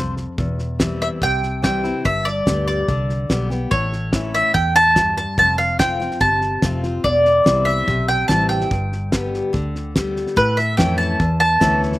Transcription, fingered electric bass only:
Already playing: C2
0.38 E1
1.21 C2
2.05 G1
2.47 D2
2.89 C2
3.30 B1
3.72 A1
4.55 E2
5.38 F1
6.21 G1
6.62 F1
7.04 E1
7.46 C2
7.87 B1
8.29 A1
8.71 G1
9.54 D2
10.37 A2
10.78 F2
11.20 E2
11.61 D2

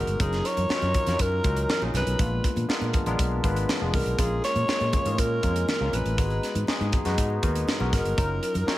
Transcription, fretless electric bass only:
0.07 G1
0.20 F#1
0.57 F#2
0.70 muted fretless electric bass stroke
0.82 F#2
1.07 F2
1.20 F#2
1.44 C#2
1.82 A#1
1.94 C2
2.07 B1
2.19 A#1
2.56 A#2
2.69 muted fretless electric bass stroke
2.81 A#2
3.07 A#1
3.19 B1
3.44 G#1
3.81 F1
3.94 C2
4.06 B1
4.18 A#1
4.56 A#2
4.68 muted fretless electric bass stroke
4.81 A#2
5.06 G#2
5.18 A#2
5.43 F2
5.81 C#2
5.93 A#1
6.06 A1
6.18 G#1
6.55 G#2
6.68 muted fretless electric bass stroke
6.81 G#2
7.06 F#2
7.18 G#2
7.43 D#2
7.80 B1
7.93 G#1
8.05 G1
8.18 F#1
8.55 F#2
8.67 muted fretless electric bass stroke

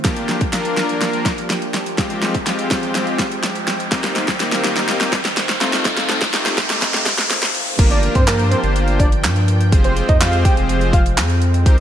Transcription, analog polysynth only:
0.04 A#3 D4 F4 G4
0.53 A#3 D4 F4 A#4
1.98 G#3 C4 F4 G4
2.46 G#3 C4 F4 G4
3.91 A#3 C4 D#4 G4
4.40 A#3 C4 D#4 G4
5.61 A3 C4 D#4 F4
6.33 A3 C4 D#4 G4
7.79 A#3 D4 F4 G4 A#4
8.27 A#3 D4 F4 G4 C5
9.72 C4 F4 G4 G#4 C5
10.21 C4 F4 G4 G#4 C5
11.66 C4 D#4 G4 A#4 C5

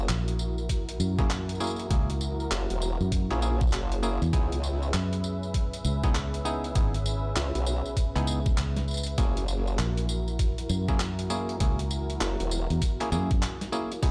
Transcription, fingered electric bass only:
0.09 A#1
1.00 F#2
1.91 C#2
3.01 F#2
4.22 E2
4.94 F#2
5.85 C#2
6.75 G#1
8.16 C#2
8.57 C#2
9.79 A#1
10.70 F#2
11.61 C#2
12.70 E2
13.12 F#2

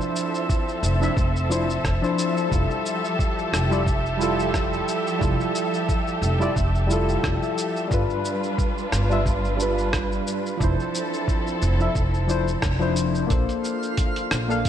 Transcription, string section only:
Already playing: F3 C4 A4 E5
2.51 F3 G4
7.90 G3 D4 F4 B4
10.61 F3 C4 E4 A4

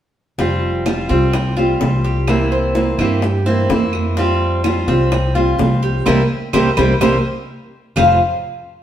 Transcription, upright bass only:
0.38 F1
1.09 C2
1.81 C2
2.99 G2
3.69 F2
4.88 C2
5.59 C2
6.06 C2
6.53 C2
6.77 C2
7.01 C2
7.96 F1

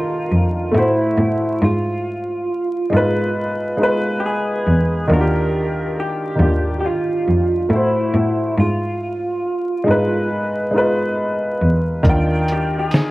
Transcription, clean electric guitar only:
Already playing: F4
0.77 E4
1.64 F4
4.20 G4
4.26 G#4
5.13 A#4
6.00 G4
6.80 G4
6.86 F4
7.73 E4
8.60 F4
12.52 G4
12.79 G#4

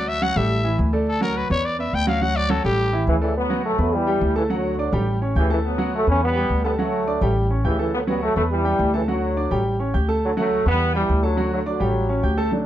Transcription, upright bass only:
Already playing: D2
0.36 A1
0.79 D2
1.50 E2
1.93 D2
2.64 A1
3.07 D2
3.78 E2
4.21 D2
4.92 A1
5.35 D2
6.07 E2
6.50 D2
7.21 A1
7.64 D2
8.36 E2
8.79 D2
9.51 A1
9.94 D2
10.66 E2
11.09 D2
11.80 A1
12.23 D2

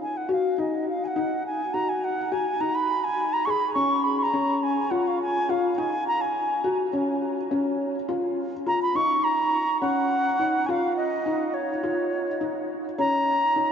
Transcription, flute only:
0.02 G#5
0.17 F#5
0.32 F5
0.60 D#5
0.90 F5
1.04 F#5 G#5
1.46 G#5
1.74 A#5
1.89 G#5
2.04 F#5
2.32 G#5
2.61 A#5
2.75 B5
3.04 G#5
3.33 A#5
3.45 C#6
3.50 B5
3.74 C#6
4.04 B5
4.19 A#5 C#6
4.63 G#5
4.91 F#5
5.07 F5
5.22 G#5
5.50 F5
5.78 G#5
6.07 A#5
6.21 G#5
8.67 A#5
8.82 B5
8.96 C#6
9.24 A#5
9.81 F#5
10.66 F5 G#5
10.97 D#5
11.54 C#5
12.99 A#5

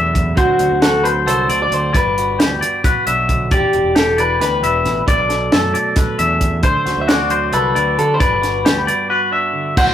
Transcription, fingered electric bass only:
Already playing: E2
0.37 D2
0.59 D2
0.71 D2
1.26 C2
1.49 D2
1.70 D2
1.94 G1
2.05 G1
2.39 D2
3.06 B1
3.51 E1
3.73 E1
3.83 E1
4.39 D2
4.62 E1
4.84 A1
5.07 B1
5.18 B1
5.52 F#2
6.19 E2
6.63 D2
6.86 D2
6.97 D2
7.52 C2
7.75 D2
7.99 D3
8.20 G1
8.31 G1
8.66 D2
9.77 D2

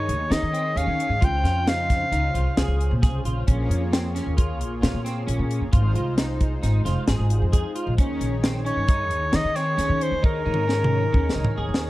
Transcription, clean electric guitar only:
Already playing: D#4
0.30 D#4
0.53 C4
0.76 C#4
1.21 F4
1.44 F4
1.67 D#4
2.12 D#4
2.35 F4
2.57 G#4
3.02 G#4
3.25 F4
3.47 C#4
3.93 C4
4.15 C#4
4.37 F4
4.82 F4
5.05 C4
5.27 C#4
5.73 F4
5.96 F4
6.17 D#4
6.63 D#4
6.85 F4
7.08 G#4
7.53 G#4
7.75 F4
7.98 C#4
8.43 C4
8.65 C#4
8.88 D#4
9.32 D#4
9.55 C4
9.77 C#4
10.23 D#4
10.45 D#4
10.68 C#4
11.13 C#4
11.35 D#4
11.58 G#4

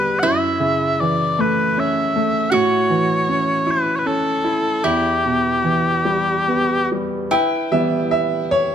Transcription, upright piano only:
Already playing: E2 B2 D3 G3 B3
0.24 F#2
0.60 C#3
1.01 E3
1.39 A3
1.77 C#4
2.16 A3
2.54 A2
2.90 E3
3.29 C#4
3.66 E4
4.06 C#4
4.44 E4
4.85 E2
5.25 B2
5.64 E3
6.05 G3
6.48 B3
6.92 G3
7.31 B4 G5
7.72 E3 G3 B3 E5
8.11 E5
8.51 C#5

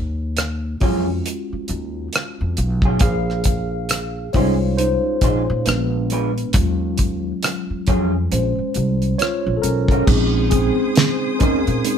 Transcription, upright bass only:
Already playing: D#2
0.82 F2
1.53 muted upright bass stroke
1.69 D#2
2.41 F2
2.58 B1
3.01 A#1
4.35 C2
5.22 A#1
5.50 A#2
5.67 A#1
6.55 D#2
7.70 muted upright bass stroke
7.88 F2
8.31 A#1
8.59 muted upright bass stroke
8.76 C2
9.47 A#1
9.64 B1
10.08 A#1
11.41 D#2
11.68 A#2

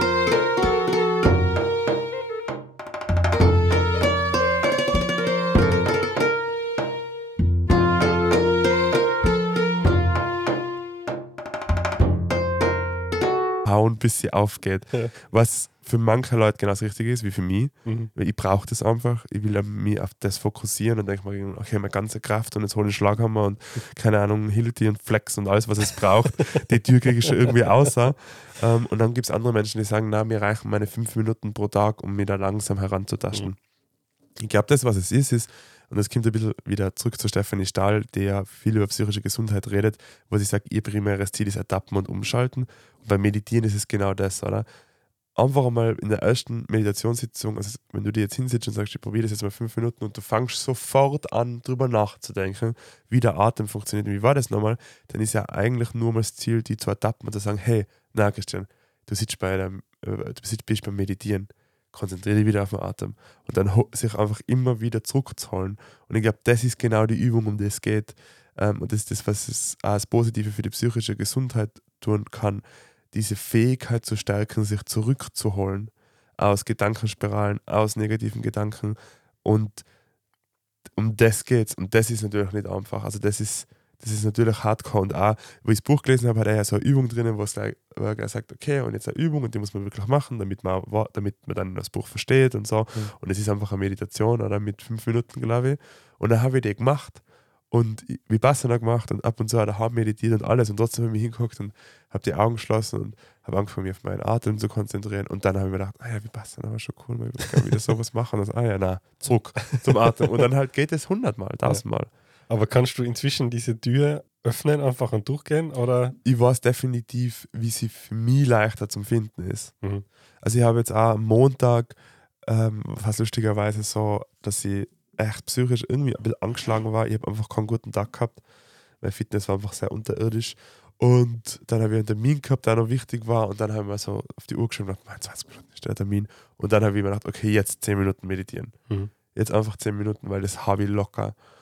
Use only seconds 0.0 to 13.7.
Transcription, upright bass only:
Already playing: F2
0.63 F3
1.25 F2
3.09 F2
3.40 F2
4.94 F3
5.55 F2
7.39 F2
7.70 F2
9.24 F3
9.85 F2
11.69 F2
11.99 F2

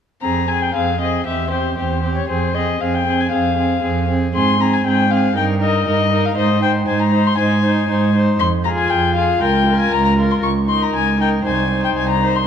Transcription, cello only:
0.23 F2
0.75 F2
1.27 E2
1.78 E2
2.30 F2
2.82 F2
3.33 F2
3.83 F2
4.35 G#2
4.85 G#2
5.36 G2
5.87 G2
6.37 G#2
6.88 G#2
7.39 G#2
7.89 G#2
8.39 F2
8.91 F2
9.41 C#2
9.92 C#2
10.43 C#2
10.93 C#2
11.45 C2
11.96 C2

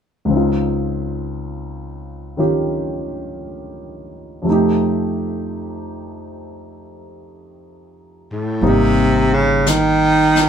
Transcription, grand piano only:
0.25 C#2 C#3
0.31 C4 D#4
0.37 F4
2.37 D#3 C#4 F4 G4
4.42 F2 C3
4.47 A3 D#4
4.53 G4
8.62 G3 A#3 C4 D#4

